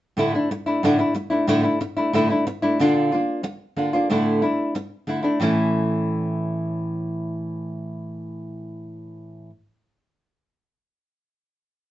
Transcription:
0.17 nylon-string guitar A2 D3 A3 D4 E4
0.35 nylon-string guitar A3 D4 E4
0.51 muted nylon-string guitar stroke
0.66 nylon-string guitar A3 D4 E4
0.83 nylon-string guitar A2 D3 A3 D4 E4
0.99 nylon-string guitar A3 D4 E4
1.14 muted nylon-string guitar stroke
1.30 nylon-string guitar A3 D4 E4
1.47 nylon-string guitar A2 D3 A3 D4 E4
1.63 nylon-string guitar A3 D4 E4
1.81 muted nylon-string guitar stroke
1.97 nylon-string guitar A3 D4 E4
2.13 nylon-string guitar A2 D3 A3 D4 E4
2.30 nylon-string guitar A3 D4 E4
2.47 muted nylon-string guitar stroke
2.62 nylon-string guitar A3 D4 E4
2.79 nylon-string guitar A#2 D3 A#3 D4 F4
3.12 nylon-string guitar A#3 D4 F4
3.43 muted nylon-string guitar stroke
3.77 nylon-string guitar D3 A#3 D4 F4
3.93 nylon-string guitar A#3 D4 F4
4.10 nylon-string guitar A2 D3 A3 D4 E4
4.42 nylon-string guitar A3 D4 E4
4.75 muted nylon-string guitar stroke
5.07 nylon-string guitar D3 A3 D4 E4
5.23 nylon-string guitar A3 D4 E4
5.40 nylon-string guitar A2 E3 A3 C#4 E4

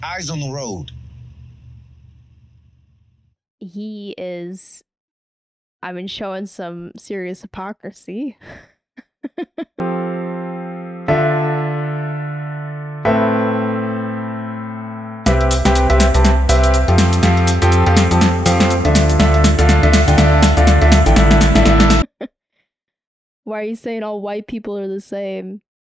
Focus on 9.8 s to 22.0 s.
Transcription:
Already playing: grand piano F3 C4 G4 A4 F5
11.08 grand piano D3 D4 F4 A4 E5
13.05 grand piano A2 C4 A4 B4 E5
15.26 analog synth bass C2, grand piano C3 C4 G4 B4 E5, snare, closed hi-hat, shaker
15.41 closed hi-hat
15.51 open hi-hat, shaker
15.65 analog synth bass C2, grand piano C3 C4 G4 B4 G5, snare, closed hi-hat, shaker
15.75 closed hi-hat, shaker
15.90 analog synth bass C2, grand piano C3 C4 G4 B4 E5, closed hi-hat
16.00 snare, open hi-hat, shaker
16.14 analog synth bass C2, grand piano C3 C4 G4 B4 A5, closed hi-hat, shaker
16.25 snare, closed hi-hat, shaker
16.49 analog synth bass C2, grand piano C3 C4 G4 B4 E5, open hi-hat, shaker
16.64 closed hi-hat, shaker
16.74 closed hi-hat, shaker
16.88 analog synth bass F2, grand piano F3 C4 G4 A4 F5, closed hi-hat
16.98 snare, open hi-hat, shaker
17.13 closed hi-hat, shaker
17.23 analog synth bass F2, grand piano F3 C4 G4 A4 F5, snare, closed hi-hat, shaker
17.37 closed hi-hat
17.47 open hi-hat, shaker
17.62 analog synth bass F2, grand piano F3 C4 G4 A4 G5, closed hi-hat, shaker
17.72 closed hi-hat, shaker
17.86 analog synth bass F2, grand piano F3 C4 G4 A4 F5, closed hi-hat
17.97 snare, open hi-hat, shaker
18.11 analog synth bass F2, grand piano F3 C4 G4 A4 A5, closed hi-hat, shaker
18.21 snare, closed hi-hat, shaker
18.46 analog synth bass F2, grand piano F3 C4 G4 A4 F5, open hi-hat, shaker
18.60 snare, closed hi-hat, shaker
18.70 closed hi-hat, shaker
18.85 analog synth bass D2, grand piano D3 D4 F4 A4 E5, closed hi-hat
18.95 snare, open hi-hat, shaker
19.09 closed hi-hat, shaker
19.19 analog synth bass D2, grand piano D3 D4 F4 A4 E5, snare, closed hi-hat, shaker
19.34 closed hi-hat
19.44 snare, open hi-hat, shaker
19.59 analog synth bass D2, grand piano D3 D4 F4 A4 F5, closed hi-hat, shaker
19.69 snare, closed hi-hat, shaker
19.83 analog synth bass D2, grand piano D3 D4 F4 A4 E5, closed hi-hat
19.93 snare, open hi-hat, shaker
20.08 analog synth bass D2, grand piano D3 D4 F4 A4 G5, closed hi-hat, shaker
20.18 analog synth bass D2, grand piano D3 D4 F4 A4 E5, snare, closed hi-hat, shaker
20.42 snare, open hi-hat, shaker
20.57 analog synth bass D2, grand piano D3 D4 F4 A4 F5, closed hi-hat, shaker
20.67 snare, closed hi-hat, shaker
20.82 analog synth bass D2, grand piano D3 D4 F4 A4 E5, closed hi-hat
20.92 snare, open hi-hat, shaker
21.06 analog synth bass A1, grand piano D3 D4 E4 A4 G5, closed hi-hat, shaker
21.16 analog synth bass A1, grand piano D3 D4 E4 A4 E5, snare, closed hi-hat, shaker
21.31 snare, closed hi-hat, shaker
21.41 snare, open hi-hat, shaker
21.55 analog synth bass A1, grand piano D3 D4 E4 A4 E5, snare, closed hi-hat, shaker
21.66 analog synth bass A1, grand piano D3 D4 E4 A4 E5, snare, closed hi-hat, shaker
21.80 snare, closed hi-hat, shaker
21.90 snare, open hi-hat, shaker

